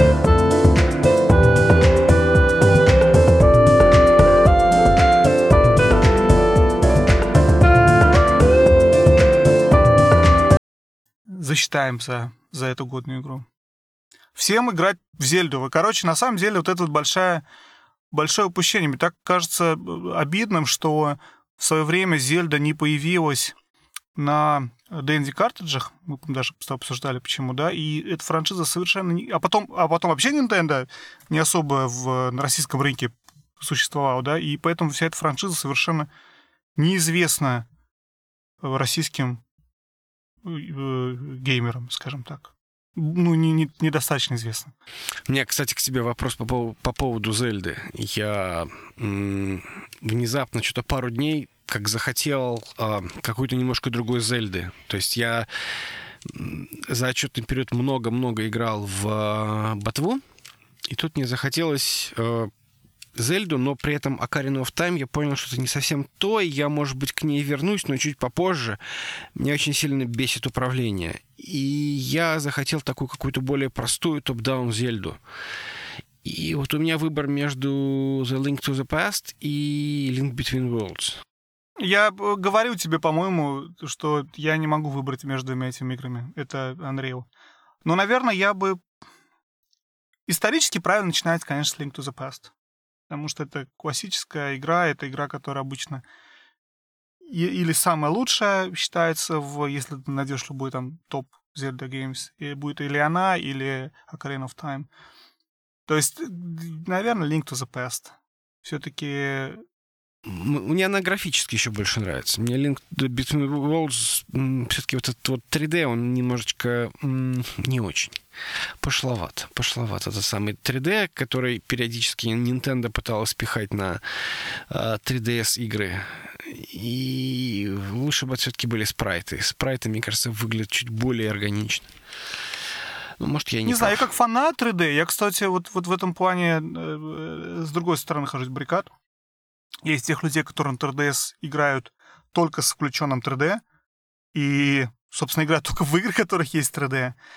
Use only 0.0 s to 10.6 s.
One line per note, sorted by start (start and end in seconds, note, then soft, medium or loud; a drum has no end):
0.00 0.21 D2 loud
0.00 0.50 D3 loud
0.00 1.27 D3 medium
0.00 1.26 F3 medium
0.00 1.27 A3 medium
0.00 1.28 C4 medium
0.00 0.51 D4 medium
0.00 0.51 E4 medium
0.00 0.51 F4 medium
0.00 0.51 B4 medium
0.00 0.11 C5 loud
0.00 1.32 C5 loud
0.24 0.59 F2 loud
0.24 0.74 A4 loud
0.24 kick loud
0.24 shaker medium
0.38 shaker medium
0.50 0.93 D3 medium
0.50 0.93 D4 medium
0.50 0.93 E4 medium
0.50 0.94 F4 medium
0.50 0.94 B4 medium
0.50 open hi-hat medium
0.50 shaker loud
0.64 0.76 D2 medium
0.64 high conga medium
0.64 shaker soft
0.77 kick medium
0.77 clap loud
0.77 shaker medium
0.91 shaker medium
1.03 1.24 D3 medium
1.03 1.25 D4 medium
1.03 1.25 E4 medium
1.03 1.25 F4 medium
1.03 1.25 B4 medium
1.03 1.33 C5 medium
1.03 open hi-hat medium
1.03 high conga medium
1.03 shaker medium
1.17 shaker medium
1.29 1.65 E2 loud
1.29 1.61 E3 medium
1.29 3.38 E3 medium
1.29 1.61 C4 medium
1.29 1.62 D4 medium
1.29 5.47 D4 medium
1.29 3.38 G4 medium
1.29 1.62 G4 medium
1.29 3.38 B4 medium
1.29 1.62 B4 medium
1.29 1.85 B4 loud
1.29 kick loud
1.29 low conga medium
1.29 shaker medium
1.43 mid tom loud
1.43 shaker medium
1.56 open hi-hat medium
1.56 high conga medium
1.56 shaker loud
1.69 2.04 E2 loud
1.69 2.01 E3 medium
1.69 2.01 C4 medium
1.69 2.01 D4 medium
1.69 2.01 G4 medium
1.69 2.01 B4 medium
1.69 cross-stick loud
1.69 shaker medium
1.82 2.11 C5 medium
1.82 kick medium
1.82 clap loud
1.82 low conga medium
1.82 shaker medium
1.96 shaker medium
2.08 2.55 E2 loud
2.08 2.51 E3 medium
2.08 2.51 C4 medium
2.08 2.51 D4 medium
2.08 2.51 G4 medium
2.08 2.91 B4 loud
2.08 2.51 D5 medium
2.08 open hi-hat medium
2.08 high conga medium
2.08 low conga medium
2.08 shaker medium
2.35 kick loud
2.35 shaker medium
2.49 shaker medium
2.61 2.84 G2 loud
2.61 2.68 D#3 medium
2.61 3.04 C4 medium
2.61 3.04 D4 medium
2.61 3.04 G4 medium
2.61 3.04 B4 medium
2.61 open hi-hat medium
2.61 shaker loud
2.67 3.07 E3 medium
2.75 high conga medium
2.75 shaker soft
2.87 3.11 C2 medium
2.87 3.15 C5 loud
2.87 kick loud
2.87 clap loud
2.87 shaker medium
3.01 cross-stick loud
3.01 shaker medium
3.13 3.26 E2 medium
3.13 3.35 E3 medium
3.13 3.35 C4 medium
3.13 3.35 D4 medium
3.13 3.35 G4 medium
3.13 3.36 A4 medium
3.13 3.43 C5 loud
3.13 open hi-hat medium
3.13 high conga medium
3.13 shaker medium
3.28 3.39 E2 loud
3.28 shaker medium
3.40 3.75 F1 loud
3.40 3.72 F3 medium
3.40 5.49 F3 medium
3.40 3.72 C4 medium
3.40 5.49 C4 medium
3.40 3.72 D4 medium
3.40 3.72 G4 medium
3.40 5.49 A4 medium
3.40 3.72 A4 medium
3.40 4.48 D5 loud
3.40 kick loud
3.40 low conga medium
3.40 shaker medium
3.54 mid tom loud
3.54 shaker medium
3.67 open hi-hat medium
3.67 high conga medium
3.67 shaker loud
3.80 4.14 F1 medium
3.80 4.11 F3 medium
3.80 4.12 C4 medium
3.80 4.12 D4 medium
3.80 4.12 G4 medium
3.80 4.12 A4 medium
3.80 cross-stick loud
3.80 shaker medium
3.93 kick medium
3.93 clap loud
3.93 low conga medium
3.93 shaker medium
4.07 shaker medium
4.19 4.42 F1 loud
4.19 4.62 F3 medium
4.19 4.62 C4 medium
4.19 4.62 D4 medium
4.19 4.62 G4 medium
4.19 4.26 B4 medium
4.19 cross-stick loud
4.19 open hi-hat soft
4.19 high conga medium
4.19 low conga medium
4.19 shaker medium
4.26 4.65 C5 loud
4.45 4.80 G1 loud
4.45 4.99 F5 loud
4.45 kick loud
4.45 shaker medium
4.59 shaker medium
4.71 5.14 F3 medium
4.71 5.14 C4 medium
4.71 5.14 D4 medium
4.71 5.15 G4 medium
4.71 4.79 G#4 medium
4.71 open hi-hat medium
4.71 shaker loud
4.79 5.18 A4 medium
4.85 4.97 F1 medium
4.85 high conga medium
4.85 shaker soft
4.98 5.28 F5 loud
4.98 kick medium
4.98 clap loud
4.98 shaker medium
5.12 shaker medium
5.24 5.46 F3 medium
5.24 5.46 C4 medium
5.24 5.46 D4 medium
5.24 5.46 G4 medium
5.24 5.46 A4 medium
5.24 5.52 C5 loud
5.24 open hi-hat medium
5.24 high conga medium
5.24 shaker loud
5.38 shaker medium
5.50 5.86 G1 loud
5.50 7.33 F3 medium
5.50 5.82 G3 medium
5.50 7.33 G3 medium
5.50 7.33 B3 medium
5.50 5.82 D4 medium
5.50 5.83 E4 medium
5.50 5.83 F4 medium
5.50 5.83 A4 medium
5.50 5.83 B4 medium
5.50 5.76 D5 loud
5.50 kick loud
5.50 low conga medium
5.50 shaker medium
5.64 mid tom loud
5.64 shaker medium
5.77 5.94 B4 medium
5.77 open hi-hat medium
5.77 high conga medium
5.77 shaker loud
5.90 6.25 G1 medium
5.90 6.22 G3 medium
5.90 6.22 D4 medium
5.90 6.22 E4 medium
5.90 6.22 F4 medium
5.90 6.22 A4 medium
5.90 6.97 A4 medium
5.90 6.23 B4 medium
5.90 cross-stick loud
5.90 shaker medium
6.03 kick medium
6.03 clap loud
6.03 low conga medium
6.03 shaker medium
6.17 shaker medium
6.29 6.76 G1 loud
6.29 6.72 G3 medium
6.29 6.72 D4 medium
6.29 6.72 E4 medium
6.29 6.72 F4 medium
6.29 6.73 A4 medium
6.29 6.37 C#5 medium
6.29 open hi-hat medium
6.29 high conga medium
6.29 low conga medium
6.29 shaker medium
6.37 6.76 D5 medium
6.56 kick loud
6.56 shaker medium
6.70 shaker medium
6.82 7.05 B1 medium
6.82 7.25 G3 medium
6.82 7.25 D4 medium
6.82 7.25 E4 medium
6.82 7.25 F4 medium
6.82 7.25 A4 medium
6.82 6.89 C#5 medium
6.82 open hi-hat medium
6.82 shaker loud
6.89 7.28 D5 loud
6.96 high conga medium
6.96 shaker soft
7.08 7.32 G1 medium
7.08 kick medium
7.08 clap loud
7.08 shaker medium
7.22 cross-stick loud
7.22 shaker medium
7.34 7.47 D2 loud
7.34 7.87 D3 loud
7.34 9.70 D3 medium
7.34 9.70 F3 loud
7.34 9.70 A3 medium
7.34 9.70 C4 medium
7.34 7.87 D4 medium
7.34 7.88 E4 medium
7.34 7.88 F4 medium
7.34 7.88 C5 loud
7.34 open hi-hat medium
7.34 high conga medium
7.34 shaker loud
7.49 7.60 D2 medium
7.49 shaker medium
7.61 7.96 D2 loud
7.61 8.17 F4 loud
7.61 kick loud
7.61 low conga medium
7.61 shaker medium
7.75 mid tom loud
7.75 shaker medium
7.87 open hi-hat medium
7.87 high conga medium
7.87 shaker loud
8.00 8.35 D2 loud
8.00 8.32 D3 medium
8.00 8.32 D4 medium
8.00 8.33 E4 medium
8.00 8.33 F4 medium
8.00 8.33 B4 medium
8.00 cross-stick loud
8.00 shaker medium
8.14 8.41 D5 loud
8.14 kick medium
8.14 clap loud
8.14 low conga medium
8.14 shaker medium
8.28 shaker medium
8.39 8.63 D2 loud
8.39 8.82 D3 medium
8.39 8.83 D4 medium
8.39 8.83 E4 medium
8.39 8.83 F4 medium
8.39 8.83 G4 medium
8.39 9.16 C5 loud
8.39 cross-stick loud
8.39 open hi-hat medium
8.39 high conga medium
8.39 low conga medium
8.39 shaker medium
8.66 9.01 F2 loud
8.66 kick loud
8.66 shaker medium
8.80 shaker medium
8.92 9.35 D3 medium
8.92 9.35 D4 medium
8.92 9.35 E4 medium
8.92 9.36 F4 medium
8.92 9.36 D5 medium
8.92 open hi-hat medium
8.92 shaker loud
9.06 9.18 D2 medium
9.06 high conga medium
9.06 shaker soft
9.19 9.69 C5 loud
9.19 kick medium
9.19 clap loud
9.19 shaker medium
9.33 shaker medium
9.45 9.66 D3 medium
9.45 9.67 D4 medium
9.45 9.67 E4 medium
9.45 9.67 F4 medium
9.45 9.67 A4 medium
9.45 open hi-hat medium
9.45 high conga medium
9.45 shaker loud
9.59 shaker medium
9.71 10.07 E2 loud
9.71 10.03 E3 medium
9.71 10.57 E3 medium
9.71 10.03 C4 medium
9.71 10.57 C4 medium
9.71 10.04 D4 medium
9.71 10.57 D4 medium
9.71 10.04 G4 medium
9.71 10.57 G4 medium
9.71 10.04 B4 medium
9.71 10.57 D5 loud
9.71 kick loud
9.71 low conga medium
9.71 shaker medium
9.85 mid tom loud
9.85 shaker medium
9.98 open hi-hat medium
9.98 high conga medium
9.98 shaker loud
10.11 10.46 E2 loud
10.11 10.43 E3 medium
10.11 10.43 C4 medium
10.11 10.43 D4 medium
10.11 10.43 G4 medium
10.11 10.44 B4 medium
10.11 cross-stick loud
10.11 shaker medium
10.24 kick medium
10.24 clap loud
10.24 low conga medium
10.24 shaker medium
10.38 shaker medium
10.50 10.57 E2 loud
10.50 10.57 E3 medium
10.50 10.57 C4 medium
10.50 10.57 D4 medium
10.50 10.57 G4 medium
10.50 10.57 C5 loud
10.50 open hi-hat soft
10.50 high conga medium
10.50 low conga medium
10.50 shaker medium